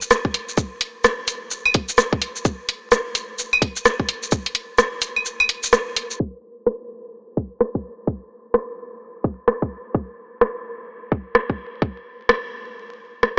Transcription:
0.02 shaker
0.11 cross-stick, shaker
0.25 kick
0.34 open hi-hat
0.49 shaker
0.57 kick, shaker
0.81 open hi-hat
1.04 cross-stick, shaker
1.28 open hi-hat, shaker
1.51 shaker
1.66 claves
1.74 kick, open hi-hat
1.89 shaker
1.98 cross-stick, shaker
2.13 kick
2.22 open hi-hat
2.36 shaker
2.45 kick, shaker
2.69 open hi-hat
2.92 cross-stick, shaker
3.15 open hi-hat, shaker
3.39 shaker
3.53 claves
3.62 kick, open hi-hat
3.76 shaker
3.85 cross-stick, shaker
4.00 kick
4.09 open hi-hat
4.23 shaker
4.32 kick, shaker
4.46 open hi-hat
4.55 open hi-hat
4.78 cross-stick, shaker
5.02 open hi-hat, shaker
5.16 claves
5.26 shaker
5.40 claves
5.49 open hi-hat
5.63 shaker
5.73 cross-stick, shaker
5.96 open hi-hat
6.11 shaker
6.20 kick
6.66 cross-stick
7.37 kick
7.60 cross-stick
7.75 kick
8.07 kick
8.54 cross-stick
9.24 kick
9.48 cross-stick
9.62 kick
9.95 kick
10.41 cross-stick
11.12 kick
11.35 cross-stick
11.50 kick
11.82 kick
12.29 cross-stick
13.23 cross-stick

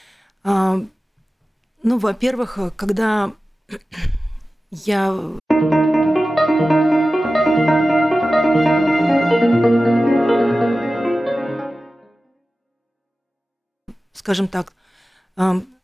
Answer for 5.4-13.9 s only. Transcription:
5.50 D#2 D#4 F5
5.61 D#3
5.72 D#2 D#4
5.94 D#4
6.05 D#1
6.16 F#4
6.37 D#5
6.48 D#4
6.59 C#2 D#3
6.70 D#4
6.92 D#4
7.13 F#4
7.24 D#2
7.35 D#5
7.46 D#2 D#4
7.57 D#3
7.68 D#4
7.79 D#1
7.90 D#4
8.11 F#4
8.22 D#2
8.33 D#5
8.44 D#4
8.55 D#3
8.66 D#4
8.77 C#2
8.87 D#4
8.98 A#1 A#2
9.09 C#4
9.20 A#1
9.28 A#3 A#4
9.42 A#3 C#4
9.53 A#2
9.64 A#3
9.76 G#4 C5
9.85 A#3
10.07 G#1 C#4
10.29 A#4
10.40 A#3
10.50 A#2
10.61 A#3
10.72 C#2 C#3
10.83 C#4
10.90 C#2 G#3
10.99 D#4
11.05 F4
11.13 F4
11.26 G#1 C#5
11.37 C#4
11.48 C#3
11.59 C#4
11.70 C#2
11.81 C#4
12.03 G#3
12.24 G#1 C4
12.35 C#4

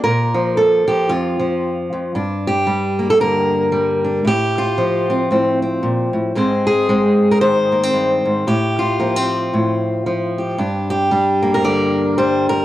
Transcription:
0.04 A#2 A#4
0.34 F3
0.57 A4
0.87 F3 G4
1.09 F2 F4
1.39 F3
1.93 F2
2.15 G2 D4
2.47 G4
2.67 G3
2.99 A#3
3.10 A4
3.20 D3 A#4
3.72 G3
4.04 D4
4.25 A2 G4
4.58 F4
4.78 F3
5.10 C4
5.31 A2 C4
5.62 C4
5.83 A#2
6.13 A2
6.35 G#2 G#3 C4 C5
6.67 G#4
6.89 G#3 C4
7.31 A#4
7.41 D#3 C5
7.72 A#3
7.83 C4
7.93 G2
8.25 G#2
8.47 A2 G4
8.79 F4
9.00 F3 A#3
9.16 C4
9.53 A2
10.06 F3
10.38 G4
10.58 G2 D4
10.90 G4
11.11 G3 D4
11.42 A#3
11.54 A#4
11.64 D3 D5
12.18 G3 C5
12.49 A#4

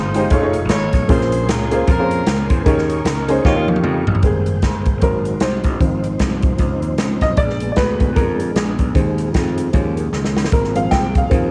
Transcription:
Already playing: G1 G#2 G#3 C4 D#4 F4 C5 F5 G5 D#6
0.14 G#3 D#4 F4 G4 C5, closed hi-hat
0.30 F1 A3 D#4 F4 G#4 C#5 D#5 F5 C#6, kick, closed hi-hat
0.42 A3 D#4 F4 G#4 C#5
0.53 closed hi-hat
0.69 G#1 G#4 A4 C#5, snare, closed hi-hat
0.93 B1, kick, snare, closed hi-hat
1.09 A#1 A#2 A#3 C#4 F4 G#4 A#4 C5 G#5 C6, kick, closed hi-hat
1.21 snare
1.32 closed hi-hat
1.48 C#2 C#4 F4 A#4, snare, closed hi-hat
1.71 A#3 C#4 F4 G#4 C5, closed hi-hat
1.87 F2 C#4 F4 A#4, kick, closed hi-hat
1.99 A#3 C#4 F4 G#4 C5
2.11 closed hi-hat
2.27 C#2, snare, closed hi-hat
2.50 E2 C5, kick, closed hi-hat
2.66 D#2 D#3 A#3 C#4 D#4 G#4 A#4 C#5 D#5 C#6, kick, closed hi-hat
2.78 snare
2.90 closed hi-hat
3.05 C#2, snare, closed hi-hat
3.28 A#3 C#4 D#4 G#4 C5, closed hi-hat
3.44 D#2 D#3 A#3 C#4 D#4 F4 G4 C#5 F5, kick, snare
3.56 A#3 D#4 F4 G4 C#5
3.68 A#3 C#4 G4, high tom
3.76 high tom
3.84 F2, mid tom
4.07 A1, floor tom
4.15 floor tom
4.23 G#1 G3 A#3 C4 G#4 C5 G5, kick, closed hi-hat
4.46 closed hi-hat
4.62 G1, kick, snare, closed hi-hat
4.85 kick, closed hi-hat
5.01 G#1 F#3 G#3 A#3 C4 D#4 F#4 A#4 C5, kick, closed hi-hat
5.25 closed hi-hat
5.40 C2 C5, snare, closed hi-hat
5.64 A1, kick, snare, closed hi-hat
5.80 G#1 D#3 F3 C4 C5, kick, closed hi-hat
6.04 closed hi-hat
6.19 C2, kick, snare, closed hi-hat
6.42 kick, closed hi-hat
6.58 C#2, kick, closed hi-hat
6.82 D#2, closed hi-hat
6.98 C#2, snare, closed hi-hat
7.21 B1 D#5, kick, snare, closed hi-hat
7.37 A#1 G#3 B3 D4 G#4 D5, kick, closed hi-hat
7.50 snare
7.60 closed hi-hat
7.72 D5
7.76 D2 B4, kick, snare, closed hi-hat
7.99 D3 G#3 B3, kick, closed hi-hat
8.16 F2 A#4, kick, closed hi-hat
8.40 closed hi-hat
8.55 A#1 G#4, snare, closed hi-hat
8.79 B1, kick, closed hi-hat
8.94 D#2 D#3 G#3 C4 G#4, kick, closed hi-hat
9.18 closed hi-hat
9.34 F2, kick, snare, closed hi-hat
9.58 closed hi-hat
9.73 D#2 D#3 F3 G#3 A#3 C#4, kick, closed hi-hat
9.97 closed hi-hat
10.13 C#2, snare
10.25 snare
10.37 snare
10.45 snare
10.52 G#1 F3 A#3 C4 F4 G#4 A#4, kick, closed hi-hat
10.64 snare
10.75 F3 A#3 C4 F5, closed hi-hat
10.91 C2 G5, kick, snare, closed hi-hat
11.15 F5, kick, closed hi-hat
11.30 D#2 F3 A#3 C4, kick, closed hi-hat

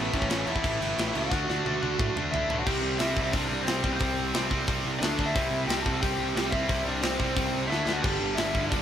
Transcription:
Already playing: A2 E3 A3
0.00 B3 B4
0.13 A1 A2 E3 A3 C#4, kick, crash
0.18 C#5
0.22 kick
0.30 A1 A2 E3 A3, snare, crash
0.46 E2 A2 E3 A3 E4, crash
0.51 E5
0.56 kick
0.63 A1 A2 E3 A3, kick, crash
0.81 G1 A2 E3 A3, crash
0.97 A1 A2 E3 A3, snare, crash
1.14 C#2 A2 E3 A3 F#4 F#5, crash
1.31 D2 D3 A3 D4, kick, snare
1.48 D2 D3 A3 D4, snare
1.66 D2 D3 A3 D4, high tom
1.82 D2 D3 A3 D4, high tom
1.99 A2 D3 A3 D4, kick, mid tom
2.16 D2 D3 A3 D4, mid tom
2.32 D2 D3 A3 D4 E4 E5, floor tom
2.50 B1 D3 A3 D4, floor tom
2.59 F#4 F#5
2.66 C2 C3 G3 C4 G4 G5, kick, crash
2.82 C2
2.99 C2 C3 G3 C4 E4 E5, snare, open hi-hat
3.17 C2 C3 G3 C4, kick
3.22 E4 E5
3.31 C2 C3 G3 C4 D4 D5, kick, open hi-hat
3.51 C2
3.63 C4 C5
3.67 C2 C3 G3 C4, snare, open hi-hat
3.83 C2 C3 G3 C4, kick
3.92 B4 C5
3.99 C2 C3 G3 C4, kick, open hi-hat
4.19 C2
4.34 C2 C3 G3 C4, snare, open hi-hat
4.50 C2 C3 G3 C4, kick
4.67 C2 C3 G3 C4, kick, open hi-hat
4.85 C2
4.99 D2 D3 A3 D4 D5, snare, open hi-hat
5.19 D2 D3 A3 D4, kick
5.26 E4 E5
5.35 C2 C3 G3 C4, kick, open hi-hat
5.51 C2
5.68 C2 C3 G3 C4 G4 G5, snare, open hi-hat
5.83 C2 C3 G3 C4 A4 A5, kick
6.00 C2 C3 G3 C4 G4 G5, kick, open hi-hat
6.18 C2
6.35 C2 C3 G3 C4, snare, open hi-hat
6.51 C2 C3 G3 C4 E4 E5, kick
6.68 C2 C3 G3 C4, kick, open hi-hat
6.84 C2 D4 D5
7.02 C2 C3 G3 C4 C5, snare, open hi-hat
7.19 C2 C3 G3 C4, kick
7.36 C2 C3 G3 C4, kick, open hi-hat
7.53 C2
7.67 D2 D3 A3 D4 E4 E5
7.72 snare
7.86 D2 D3 A3 D4, snare
7.93 F#4 F#5
8.02 G1 G2 D3 G3 G4 G5, kick, crash
8.20 G1
8.35 G1 G2 D3 G3 E4 E5, snare, open hi-hat
8.54 G1 G2 D3 G3, kick
8.60 E4 E5
8.70 G1 G2 D3 G3 D4 D5, kick, open hi-hat

